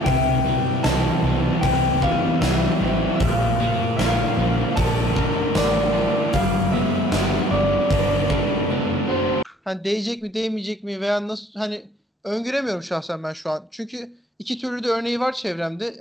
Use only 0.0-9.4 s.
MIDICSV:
0, 0, Header, 1, 7, 480
1, 0, Start_track
1, 0, Tempo, 784314
1, 37, Time_signature, 4, 2, 24, 8
1, 5770, End_track
2, 0, Start_track
2, 0, Title_t, "Clean electric guitar"
2, 0, Program_c, 0, 27
2, 27, Note_on_c, 0, 79, 81
2, 509, Note_off_c, 0, 79, 0
2, 511, Note_on_c, 0, 81, 97
2, 984, Note_off_c, 0, 81, 0
2, 986, Note_on_c, 0, 79, 90
2, 1239, Note_off_c, 0, 79, 0
2, 1241, Note_on_c, 0, 77, 87
2, 1471, Note_off_c, 0, 77, 0
2, 1473, Note_on_c, 0, 76, 73
2, 1932, Note_off_c, 0, 76, 0
2, 1935, Note_on_c, 0, 76, 75
2, 2002, Note_off_c, 0, 76, 0
2, 2002, Note_on_c, 0, 77, 75
2, 2421, Note_off_c, 0, 77, 0
2, 2428, Note_on_c, 0, 77, 80
2, 2909, Note_off_c, 0, 77, 0
2, 2911, Note_on_c, 0, 81, 80
2, 3400, Note_off_c, 0, 81, 0
2, 3403, Note_on_c, 0, 74, 72
2, 3856, Note_off_c, 0, 74, 0
2, 3880, Note_on_c, 0, 77, 72
2, 4110, Note_off_c, 0, 77, 0
2, 4112, Note_on_c, 0, 76, 82
2, 4594, Note_off_c, 0, 76, 0
2, 4596, Note_on_c, 0, 74, 70
2, 5531, Note_off_c, 0, 74, 0
2, 5560, Note_on_c, 0, 72, 69
2, 5770, Note_off_c, 0, 72, 0
2, 5770, End_track
3, 0, Start_track
3, 0, Title_t, "Distorted electric guitar"
3, 0, Program_c, 1, 30
3, 37, Note_on_c, 1, 48, 68
3, 270, Note_on_c, 1, 55, 62
3, 515, Note_on_c, 1, 64, 60
3, 747, Note_on_c, 1, 60, 57
3, 995, Note_on_c, 1, 72, 76
3, 1224, Note_off_c, 1, 60, 0
3, 1232, Note_on_c, 1, 60, 58
3, 1239, Note_off_c, 1, 48, 0
3, 1468, Note_off_c, 1, 55, 0
3, 1475, Note_on_c, 1, 55, 67
3, 1704, Note_off_c, 1, 64, 0
3, 1711, Note_on_c, 1, 64, 66
3, 1955, Note_off_c, 1, 60, 0
3, 1955, Note_off_c, 1, 64, 0
3, 1957, Note_off_c, 1, 55, 0
3, 1957, Note_off_c, 1, 72, 0
3, 1965, Note_on_c, 1, 46, 71
3, 2201, Note_on_c, 1, 58, 58
3, 2442, Note_on_c, 1, 65, 67
3, 2682, Note_on_c, 1, 62, 59
3, 2922, Note_on_c, 1, 70, 76
3, 3161, Note_off_c, 1, 46, 0
3, 3167, Note_off_c, 1, 62, 0
3, 3170, Note_on_c, 1, 62, 65
3, 3396, Note_off_c, 1, 58, 0
3, 3403, Note_on_c, 1, 58, 65
3, 3632, Note_off_c, 1, 65, 0
3, 3640, Note_on_c, 1, 65, 69
3, 3879, Note_off_c, 1, 65, 0
3, 3880, Note_off_c, 1, 58, 0
3, 3880, Note_off_c, 1, 70, 0
3, 3883, Note_on_c, 1, 55, 68
3, 4116, Note_on_c, 1, 57, 62
3, 4359, Note_on_c, 1, 67, 57
3, 4595, Note_off_c, 1, 62, 0
3, 4597, Note_on_c, 1, 62, 63
3, 4845, Note_on_c, 1, 71, 76
3, 5078, Note_off_c, 1, 62, 0
3, 5079, Note_off_c, 1, 55, 0
3, 5086, Note_on_c, 1, 62, 64
3, 5315, Note_off_c, 1, 57, 0
3, 5322, Note_on_c, 1, 57, 63
3, 5545, Note_off_c, 1, 67, 0
3, 5553, Note_on_c, 1, 67, 68
3, 5770, Note_off_c, 1, 57, 0
3, 5770, Note_off_c, 1, 62, 0
3, 5770, Note_off_c, 1, 67, 0
3, 5770, Note_off_c, 1, 71, 0
3, 5770, End_track
4, 0, Start_track
4, 0, Title_t, "Twelve-string acoustic guitar"
4, 0, Program_c, 2, 25
4, 40, Note_on_c, 2, 52, 69
4, 273, Note_off_c, 2, 52, 0
4, 281, Note_on_c, 2, 52, 64
4, 521, Note_on_c, 2, 60, 71
4, 752, Note_off_c, 2, 52, 0
4, 759, Note_on_c, 2, 52, 66
4, 997, Note_off_c, 2, 60, 0
4, 1004, Note_on_c, 2, 60, 67
4, 1242, Note_on_c, 2, 67, 70
4, 1477, Note_on_c, 2, 64, 67
4, 1713, Note_off_c, 2, 52, 0
4, 1720, Note_on_c, 2, 52, 64
4, 1958, Note_off_c, 2, 52, 0
4, 1958, Note_off_c, 2, 64, 0
4, 1960, Note_off_c, 2, 67, 0
4, 1961, Note_on_c, 2, 53, 75
4, 1962, Note_off_c, 2, 60, 0
4, 2195, Note_off_c, 2, 53, 0
4, 2202, Note_on_c, 2, 53, 60
4, 2438, Note_on_c, 2, 58, 71
4, 2672, Note_off_c, 2, 53, 0
4, 2680, Note_on_c, 2, 53, 66
4, 2910, Note_off_c, 2, 58, 0
4, 2918, Note_on_c, 2, 58, 71
4, 3156, Note_on_c, 2, 70, 71
4, 3397, Note_on_c, 2, 62, 70
4, 3627, Note_off_c, 2, 53, 0
4, 3634, Note_on_c, 2, 53, 65
4, 3875, Note_off_c, 2, 58, 0
4, 3876, Note_off_c, 2, 53, 0
4, 3877, Note_off_c, 2, 70, 0
4, 3877, Note_on_c, 2, 59, 70
4, 4114, Note_off_c, 2, 59, 0
4, 4121, Note_on_c, 2, 59, 63
4, 4352, Note_off_c, 2, 59, 0
4, 4360, Note_on_c, 2, 59, 67
4, 5079, Note_on_c, 2, 69, 70
4, 5322, Note_off_c, 2, 62, 0
4, 5324, Note_on_c, 2, 62, 65
4, 5557, Note_off_c, 2, 59, 0
4, 5770, Note_off_c, 2, 62, 0
4, 5770, Note_off_c, 2, 69, 0
4, 5770, End_track
5, 0, Start_track
5, 0, Title_t, "Overdriven electric guitar"
5, 0, Program_c, 3, 29
5, 37, Note_on_c, 3, 48, 67
5, 274, Note_on_c, 3, 55, 62
5, 521, Note_on_c, 3, 52, 68
5, 758, Note_off_c, 3, 55, 0
5, 766, Note_on_c, 3, 55, 68
5, 1003, Note_on_c, 3, 60, 68
5, 1236, Note_off_c, 3, 52, 0
5, 1239, Note_off_c, 3, 48, 0
5, 1243, Note_on_c, 3, 52, 69
5, 1476, Note_off_c, 3, 55, 0
5, 1483, Note_on_c, 3, 55, 66
5, 1725, Note_off_c, 3, 60, 0
5, 1733, Note_on_c, 3, 60, 62
5, 1961, Note_off_c, 3, 52, 0
5, 1961, Note_off_c, 3, 55, 0
5, 1964, Note_on_c, 3, 46, 66
5, 1966, Note_off_c, 3, 60, 0
5, 2199, Note_on_c, 3, 58, 62
5, 2442, Note_on_c, 3, 50, 70
5, 2670, Note_off_c, 3, 58, 0
5, 2678, Note_on_c, 3, 58, 66
5, 2918, Note_on_c, 3, 62, 61
5, 3141, Note_off_c, 3, 50, 0
5, 3148, Note_on_c, 3, 50, 73
5, 3161, Note_off_c, 3, 46, 0
5, 3385, Note_off_c, 3, 58, 0
5, 3392, Note_on_c, 3, 58, 64
5, 3627, Note_off_c, 3, 62, 0
5, 3630, Note_on_c, 3, 62, 60
5, 3873, Note_off_c, 3, 50, 0
5, 3875, Note_off_c, 3, 58, 0
5, 3878, Note_on_c, 3, 55, 70
5, 4125, Note_on_c, 3, 59, 65
5, 4354, Note_off_c, 3, 55, 0
5, 4361, Note_on_c, 3, 55, 68
5, 4598, Note_off_c, 3, 59, 0
5, 4606, Note_on_c, 3, 59, 62
5, 4840, Note_off_c, 3, 62, 0
5, 4843, Note_on_c, 3, 62, 62
5, 5074, Note_off_c, 3, 55, 0
5, 5082, Note_on_c, 3, 55, 72
5, 5318, Note_off_c, 3, 59, 0
5, 5325, Note_on_c, 3, 59, 67
5, 5554, Note_off_c, 3, 62, 0
5, 5562, Note_on_c, 3, 62, 64
5, 5770, Note_off_c, 3, 55, 0
5, 5770, Note_off_c, 3, 59, 0
5, 5770, Note_off_c, 3, 62, 0
5, 5770, End_track
6, 0, Start_track
6, 0, Title_t, "Fingered electric bass"
6, 0, Program_c, 4, 33
6, 37, Note_on_c, 4, 36, 76
6, 341, Note_off_c, 4, 36, 0
6, 519, Note_on_c, 4, 36, 81
6, 671, Note_off_c, 4, 36, 0
6, 751, Note_on_c, 4, 36, 80
6, 905, Note_off_c, 4, 36, 0
6, 998, Note_on_c, 4, 36, 81
6, 1303, Note_off_c, 4, 36, 0
6, 1478, Note_on_c, 4, 36, 78
6, 1630, Note_off_c, 4, 36, 0
6, 1717, Note_on_c, 4, 33, 82
6, 1870, Note_off_c, 4, 33, 0
6, 1962, Note_on_c, 4, 34, 80
6, 2266, Note_off_c, 4, 34, 0
6, 2439, Note_on_c, 4, 34, 82
6, 2591, Note_off_c, 4, 34, 0
6, 2676, Note_on_c, 4, 34, 86
6, 2829, Note_off_c, 4, 34, 0
6, 2924, Note_on_c, 4, 34, 77
6, 3226, Note_off_c, 4, 34, 0
6, 3397, Note_on_c, 4, 33, 87
6, 3702, Note_off_c, 4, 33, 0
6, 3883, Note_on_c, 4, 31, 78
6, 4185, Note_off_c, 4, 31, 0
6, 4355, Note_on_c, 4, 31, 84
6, 4508, Note_off_c, 4, 31, 0
6, 4595, Note_on_c, 4, 31, 87
6, 4748, Note_off_c, 4, 31, 0
6, 4838, Note_on_c, 4, 31, 85
6, 5142, Note_off_c, 4, 31, 0
6, 5770, End_track
7, 0, Start_track
7, 0, Title_t, "Drums"
7, 35, Note_on_c, 9, 46, 53
7, 37, Note_on_c, 9, 36, 106
7, 97, Note_off_c, 9, 46, 0
7, 99, Note_off_c, 9, 36, 0
7, 514, Note_on_c, 9, 46, 45
7, 515, Note_on_c, 9, 38, 101
7, 575, Note_off_c, 9, 46, 0
7, 577, Note_off_c, 9, 38, 0
7, 996, Note_on_c, 9, 46, 54
7, 999, Note_on_c, 9, 36, 105
7, 1057, Note_off_c, 9, 46, 0
7, 1060, Note_off_c, 9, 36, 0
7, 1237, Note_on_c, 9, 36, 80
7, 1299, Note_off_c, 9, 36, 0
7, 1479, Note_on_c, 9, 46, 45
7, 1480, Note_on_c, 9, 38, 102
7, 1540, Note_off_c, 9, 46, 0
7, 1541, Note_off_c, 9, 38, 0
7, 1958, Note_on_c, 9, 46, 55
7, 1961, Note_on_c, 9, 36, 109
7, 2019, Note_off_c, 9, 46, 0
7, 2022, Note_off_c, 9, 36, 0
7, 2442, Note_on_c, 9, 46, 46
7, 2444, Note_on_c, 9, 38, 91
7, 2504, Note_off_c, 9, 46, 0
7, 2505, Note_off_c, 9, 38, 0
7, 2917, Note_on_c, 9, 46, 59
7, 2921, Note_on_c, 9, 36, 107
7, 2979, Note_off_c, 9, 46, 0
7, 2982, Note_off_c, 9, 36, 0
7, 3161, Note_on_c, 9, 36, 78
7, 3222, Note_off_c, 9, 36, 0
7, 3397, Note_on_c, 9, 46, 54
7, 3398, Note_on_c, 9, 38, 106
7, 3458, Note_off_c, 9, 46, 0
7, 3459, Note_off_c, 9, 38, 0
7, 3874, Note_on_c, 9, 46, 56
7, 3878, Note_on_c, 9, 36, 103
7, 3935, Note_off_c, 9, 46, 0
7, 3940, Note_off_c, 9, 36, 0
7, 4357, Note_on_c, 9, 46, 45
7, 4358, Note_on_c, 9, 38, 93
7, 4418, Note_off_c, 9, 46, 0
7, 4419, Note_off_c, 9, 38, 0
7, 4838, Note_on_c, 9, 36, 104
7, 4839, Note_on_c, 9, 46, 54
7, 4899, Note_off_c, 9, 36, 0
7, 4900, Note_off_c, 9, 46, 0
7, 5080, Note_on_c, 9, 36, 87
7, 5141, Note_off_c, 9, 36, 0
7, 5770, End_track
0, 0, End_of_file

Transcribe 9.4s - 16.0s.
hani değecek mi, değmeyecek mi veya nasıl hani öngöremiyorum şahsen ben şu an. Çünkü iki türlü de örneği var çevremde.